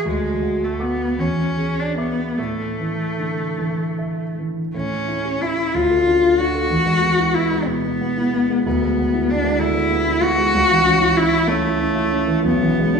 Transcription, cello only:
0.08 G#3
0.64 A3
0.82 B3
1.19 C#4
1.79 D4
1.97 B3
2.38 A3
4.75 C#4
5.41 E4
5.74 F4
6.39 F#4
7.34 E4
7.67 B3
8.65 B3
9.30 D4
9.60 E4
10.22 F#4
11.17 E4
11.47 A3
12.45 B3

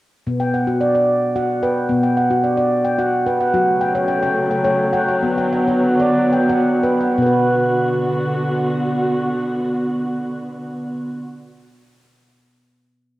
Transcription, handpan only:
0.27 B2 B3
0.40 G5
0.54 F#5
0.67 F#4
0.81 D5
0.95 D5
1.36 F#4 F#5
1.63 B4 G5
1.89 B2 B3
2.03 G5
2.17 F#5
2.30 F#4
2.44 D5
2.57 D5
2.85 G5
2.98 F#4 F#5
3.26 B4 G5
3.40 F#5
3.53 F#3 F#4
3.81 G5
3.95 C#5
4.08 G5
4.22 G5
4.51 G5
4.64 C#5 G5
4.93 F#5 G5
5.09 G5
5.23 B3
5.38 G5
5.53 F#5
5.68 F#4
6.00 D5
6.33 G5
6.49 F#4 F#5
6.83 B4 G5
7.01 F#5
7.18 B2 B3
7.22 B4
7.26 B4

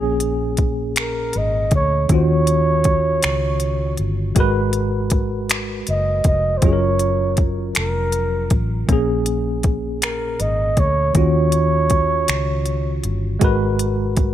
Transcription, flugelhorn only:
0.99 A#4
1.38 D#5
1.75 C#5
2.15 C#5
5.90 D#5
6.27 D#5
6.57 C5
6.65 C#5
7.76 A#4
10.03 A#4
10.41 D#5
10.79 C#5
11.16 C#5

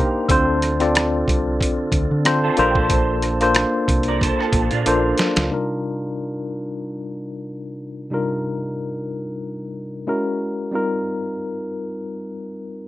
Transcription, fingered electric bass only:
0.30 D2
1.29 C2
1.93 D2
2.11 D3
2.59 A#1
3.89 C2
4.54 A#1
4.72 A#2
4.87 A#1
5.37 C#2

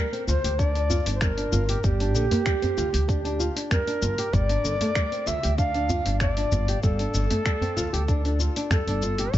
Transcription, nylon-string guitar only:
0.12 C4
0.27 F4
0.44 G4
0.59 D4
0.75 D4
0.90 F4
1.06 D4
1.21 G3
1.37 D4
1.52 F4
1.69 G4
1.84 G3
2.00 D4
2.15 D3
2.31 A#3
2.46 G3
2.62 C4
2.77 F4
2.93 G4
3.08 D4
3.24 D4
3.39 F4
3.56 D4
3.71 G3
3.87 D4
4.02 F4
4.18 G4
4.33 G3
4.49 D4
4.64 D3
4.81 A3
4.95 G3
5.12 C4
5.26 F4
5.43 G4
5.58 D4
5.75 D4
5.90 F4
6.06 D4
6.21 G3
6.37 D4
6.52 F4
6.69 G4
6.83 G3
7.00 D4
7.14 D3
7.31 A3
7.46 G3
7.62 C4
7.76 F4
7.93 G4
8.08 D4
8.25 D4
8.40 F4
8.56 D4
8.71 G3
8.88 D4
9.03 F4
9.19 G4
9.34 G3

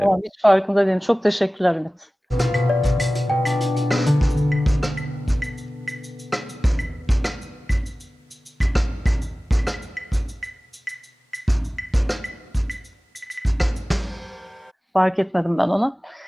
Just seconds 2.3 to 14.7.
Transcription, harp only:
Already playing: B2 E4
2.39 F4
2.54 B2
2.84 B2
3.00 B2
3.30 B2
3.45 D4
3.91 B3
4.06 D3

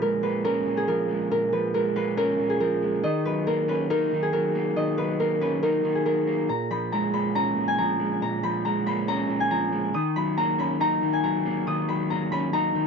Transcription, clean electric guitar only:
Already playing: A#2 F3
0.02 G#3
0.23 A#3
0.45 C#4
0.66 A#2
0.88 F3
1.09 G#3
1.31 A#2
1.53 F3
1.74 G#3
1.96 A#3
2.17 C#4
2.39 A#2
2.60 F3
2.82 G#3
3.04 D#3
3.26 F#3
3.47 A#3
3.68 C#4
3.90 D#4
4.12 D#3
4.33 F#3
4.55 A#3
4.77 D#3
4.98 F#3
5.20 A#3
5.42 C#4
5.63 D#4
5.85 D#3
6.06 F#3
6.27 A#3
6.49 A#2
6.71 F3
6.93 G#3
7.14 A#3
7.35 C#4
7.57 A#2
7.78 F3
8.00 G#3
8.22 A#2
8.44 F3
8.65 G#3
8.86 A#3
9.08 C#4
9.29 A#2
9.51 F3
9.72 G#3
9.94 D#3
10.16 F#3
10.38 A#3
10.59 C#4
10.80 D#4
11.03 D#3
11.24 F#3
11.46 A#3
11.67 D#3
11.89 F#3
12.11 A#3
12.32 C#4
12.54 D#4
12.75 D#3

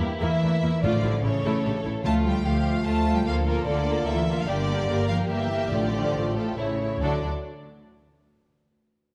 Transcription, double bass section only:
0.01 E2
0.22 E2
0.42 E2
0.62 E2
0.83 A1
1.04 A1
1.23 A1
1.43 A1
1.64 A1
1.85 A1
2.05 D2
2.45 D2
2.85 D2
3.25 D2
3.67 D2
4.07 D2
4.48 G1
4.89 G1
5.30 G1
5.71 A1
6.14 A1
6.58 A1
7.01 D2

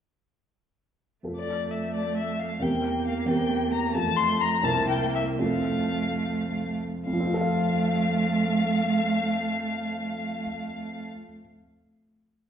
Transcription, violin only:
1.36 D5
1.71 E5
1.94 D5
2.17 E5
2.40 F5
2.62 G5
3.07 F5
3.28 G5
3.73 A#5
3.95 A5
4.16 C6
4.41 A#5
4.64 A5
4.89 G5
5.15 E5
5.40 F5
7.06 F5

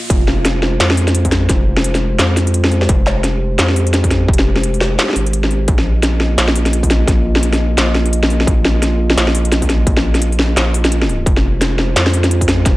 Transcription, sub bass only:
0.10 F1
0.80 F2
1.49 F1
2.19 F2
2.89 F1
3.59 F2
4.28 F1
5.16 G#1
5.68 A#1
6.38 A#1
7.07 A#1
7.78 A#1
8.47 A#1
9.17 A#1
9.87 A#1
10.57 A#1
11.26 F1
11.96 F2
12.66 F1

